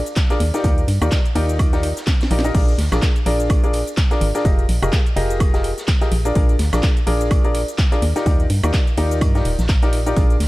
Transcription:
0.06 closed hi-hat, shaker
0.16 kick, snare, clap, closed hi-hat, ride, shaker
0.30 D4 F4 G#4 A#4 D5, snare, closed hi-hat, shaker
0.40 D#2, closed hi-hat, open hi-hat, ride
0.54 D#4 F4 G4 A#4 D5, snare, closed hi-hat, shaker
0.64 D#2 D#4 F4 G4 A#4 D5, kick, closed hi-hat, ride, shaker
0.78 closed hi-hat, shaker
0.88 G2, closed hi-hat, open hi-hat, ride
1.01 D#2 D#4 F4 G4 A#4 D5, closed hi-hat, high woodblock, shaker
1.11 kick, snare, clap, closed hi-hat, ride, shaker
1.26 closed hi-hat, shaker
1.35 D#2 D#4 F4 G4 A#4 D5, closed hi-hat, open hi-hat, ride
1.49 closed hi-hat, shaker
1.59 kick, closed hi-hat, ride, high woodblock, shaker
1.73 D#4 F4 G4 A#4 D5, snare, closed hi-hat, shaker
1.83 closed hi-hat, open hi-hat, ride
1.97 snare, closed hi-hat, shaker
2.07 kick, snare, clap, closed hi-hat, ride, shaker
2.21 snare, closed hi-hat, shaker
2.23 snare
2.31 A#1 D#4 F4 G4 A#4 D5, closed hi-hat, open hi-hat, ride
2.39 snare
2.44 D#4 F4 G4 A#4 D#5, closed hi-hat, shaker
2.54 A#1 D4 F4 G#4 A#4 D5, kick, closed hi-hat, crash, ride, shaker
2.68 closed hi-hat, shaker
2.78 D2, snare, closed hi-hat, open hi-hat, ride
2.92 A#1 D4 F4 G#4 A#4 D5, snare, closed hi-hat, high woodblock, shaker
3.02 kick, snare, clap, closed hi-hat, ride, shaker
3.16 closed hi-hat, shaker
3.26 A#1 D4 F4 G#4 A#4 D5, closed hi-hat, open hi-hat, ride
3.40 closed hi-hat, shaker
3.50 kick, closed hi-hat, ride, high woodblock, shaker
3.63 D4 F4 G#4 A#4 D5, closed hi-hat, shaker
3.73 closed hi-hat, open hi-hat, ride
3.87 closed hi-hat, shaker
3.97 kick, snare, clap, closed hi-hat, ride, shaker
4.11 D4 F4 G#4 A#4 D5, snare, closed hi-hat, shaker
4.21 G#1, closed hi-hat, open hi-hat, ride
4.35 D4 F4 G#4 A#4 D5, snare, closed hi-hat, shaker
4.45 F1 F4 G4 G#4 A#4 D#5, kick, closed hi-hat, ride, shaker
4.59 closed hi-hat, shaker
4.69 A#1, closed hi-hat, open hi-hat, ride
4.82 F1 F4 G4 G#4 A#4 D#5, closed hi-hat, high woodblock, shaker
4.92 kick, snare, clap, closed hi-hat, ride, shaker
5.06 closed hi-hat, shaker
5.16 F1 F4 G4 G#4 A#4 D#5, closed hi-hat, open hi-hat, ride
5.30 closed hi-hat, shaker
5.40 kick, closed hi-hat, ride, high woodblock, shaker
5.54 F4 G4 G#4 A#4 D#5, snare, closed hi-hat, shaker
5.64 closed hi-hat, open hi-hat, ride
5.78 snare, closed hi-hat, shaker
5.87 kick, snare, clap, closed hi-hat, ride, shaker
6.01 F4 G4 G#4 A#4 D#5, snare, closed hi-hat, shaker
6.12 A#1, closed hi-hat, open hi-hat, ride
6.25 D4 F4 G#4 A#4 D5, closed hi-hat, shaker
6.35 A#1 D4 F4 G#4 A#4 D5, kick, closed hi-hat, ride, shaker
6.49 closed hi-hat, shaker
6.59 D2, snare, closed hi-hat, open hi-hat, ride
6.73 A#1 D4 F4 G#4 A#4 D5, snare, closed hi-hat, high woodblock, shaker
6.83 kick, snare, clap, closed hi-hat, ride, shaker
6.97 closed hi-hat, shaker
7.07 A#1 D4 F4 G#4 A#4 D5, closed hi-hat, open hi-hat, ride
7.21 closed hi-hat, shaker
7.31 kick, closed hi-hat, ride, high woodblock, shaker
7.44 D4 F4 G#4 A#4 D5, closed hi-hat, shaker
7.55 closed hi-hat, open hi-hat, ride
7.68 closed hi-hat, shaker
7.78 kick, snare, clap, closed hi-hat, ride, shaker
7.92 D4 F4 G#4 A#4 D5, snare, closed hi-hat, shaker
8.02 D#2, closed hi-hat, open hi-hat, ride
8.16 D#4 F4 G4 A#4 D5, snare, closed hi-hat, shaker
8.26 D#2 D#4 F4 G4 A#4 D5, kick, closed hi-hat, ride, shaker
8.40 closed hi-hat, shaker
8.50 G2, closed hi-hat, open hi-hat, ride
8.64 D#2 D#4 F4 G4 A#4 D5, closed hi-hat, high woodblock, shaker
8.73 kick, snare, clap, closed hi-hat, ride, shaker
8.87 closed hi-hat, shaker
8.97 D#2 D#4 F4 G4 A#4 D5, closed hi-hat, open hi-hat, ride
9.11 closed hi-hat, shaker
9.21 G2, kick, closed hi-hat, ride, high woodblock, shaker
9.35 D#4 F4 G4 A#4 D5, snare, closed hi-hat, shaker
9.45 D#1, closed hi-hat, open hi-hat, ride
9.59 A#1, snare, closed hi-hat, shaker
9.69 kick, snare, clap, closed hi-hat, ride, shaker
9.83 D#4 F4 G4 A#4 D5, snare, closed hi-hat, shaker
9.93 closed hi-hat, open hi-hat, ride
10.06 D#4 F4 G4 A#4 D5, closed hi-hat, shaker
10.16 A#1 D4 G#4 A#4 D5, kick, closed hi-hat, ride, shaker
10.30 closed hi-hat, shaker
10.40 D2, snare, closed hi-hat, open hi-hat, ride

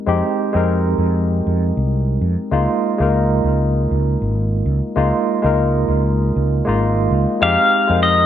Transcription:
Already playing: G#3 C4 D#4 A#4
0.06 F2 G#3 C4 D#4 G4
0.53 F2 G#3 C4 D#4 A#4
0.98 F2
1.47 F2
1.77 C2
2.21 F2
2.51 C#2 G#3 A#3 D#4 F4
2.98 C#2 G#3 A#3 D#4 A#4
3.44 C#2
3.91 C#2
4.22 G#1
4.66 C#2
4.96 C#2 G#3 A#3 D#4 F4
5.42 C#2 G#3 A#3 D#4
5.46 A#4
5.88 C#2
6.36 C#2
6.65 G#1 G#3 A#3 D#4 F4
7.11 C#2
7.41 F2 G#3 C4 D#4 G4 F5
7.88 F2 G#3 C4 D#4 A#4
8.03 D#5

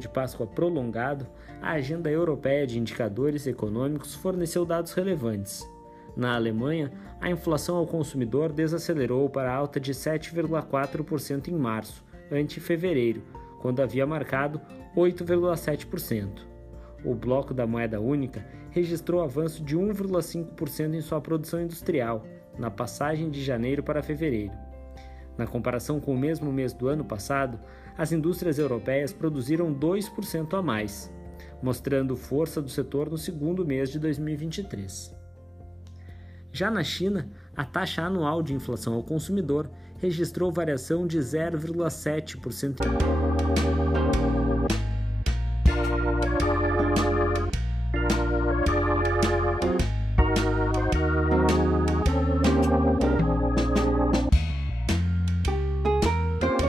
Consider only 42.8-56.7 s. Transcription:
Already playing: A#1
42.82 A#3 C#4 G4, ride
42.99 D#2 D#3 C#4 G4 C5, kick, ride
43.39 ride
43.56 snare, hi-hat pedal, ride
43.94 D#3 C#4 G4 C5
44.13 A#1, kick, ride
44.68 G#1, snare, hi-hat pedal, ride
45.26 A#1, kick, snare, ride
45.66 D4 F4 A#4, kick, crash
45.83 hi-hat pedal
46.22 C#5, ride
46.40 F1 F4 G#4 D5, kick, ride
46.79 G#3 D4
46.96 snare, hi-hat pedal, ride
47.35 G#4, ride
47.53 A#1, kick, ride
47.94 D4 F4 A#4
48.10 snare, hi-hat pedal, ride
48.50 C#5
48.66 F1 F4 G#4 D5, kick, ride
49.05 ride
49.22 snare, hi-hat pedal, ride
49.61 F1 F#3 C4 F4 G#4, ride
49.79 G#1, kick, snare, ride
50.18 D#4 F#4 A#4, kick
50.36 snare, hi-hat pedal, ride
50.74 C5, ride
50.92 D#2 D#4 F#4 A#4, kick, ride
51.31 F#3 C4
51.48 G#4, snare, hi-hat pedal, ride
51.88 G#4, ride
52.05 D#2 C4 C#4 A4, kick, ride
52.43 D#3 A#3 C#4 G4 C5, snare, ride
52.62 hi-hat pedal
53.00 C2 G#3 D4 G4, ride
53.04 A#4
53.17 A#1 C4 D4, high tom
53.22 G#4
53.57 snare
53.75 G#3 D4 G4, snare, hi-hat pedal
54.13 snare
54.32 D#2, kick, crash
54.50 C#2
54.69 A#1
54.88 F2, kick, snare, hi-hat pedal, ride
55.27 ride
55.45 C#2 G4, kick, ride
55.85 G#4
56.02 E2 A#4, kick, snare, hi-hat pedal, ride
56.40 E2 A#3 C4 C#4 F4 G4 C5, ride
56.59 D#2, kick, ride
56.63 C#5

